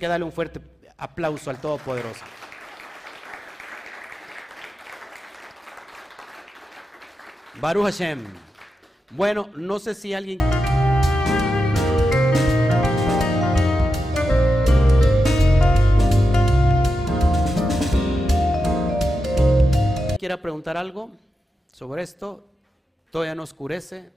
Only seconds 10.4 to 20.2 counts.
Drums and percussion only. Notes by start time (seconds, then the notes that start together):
10.52 ride
10.67 ride
11.03 hi-hat pedal, ride
11.26 snare, ride
11.39 ride
11.76 snare, hi-hat pedal, ride
11.98 kick, ride
12.12 ride
12.35 snare, ride
12.49 hi-hat pedal
12.71 ride
12.85 ride
12.97 snare
13.08 snare
13.21 hi-hat pedal, ride
13.57 ride
13.80 kick
13.94 hi-hat pedal, ride
14.16 ride
14.66 hi-hat pedal, ride
14.89 ride
15.03 ride
15.25 snare, ride
15.40 hi-hat pedal
15.62 ride
15.76 ride
15.99 snare
16.11 hi-hat pedal, ride
16.34 ride
16.48 ride
16.71 kick
16.84 hi-hat pedal, ride
17.07 ride
17.21 ride
17.33 snare
17.45 snare
17.57 hi-hat pedal, high tom
17.69 snare
17.81 snare
17.92 kick, crash
18.29 hi-hat pedal, ride
18.65 ride
19.01 hi-hat pedal, ride
19.24 ride
19.37 ride
19.60 kick
19.73 hi-hat pedal, ride
19.96 ride
20.09 ride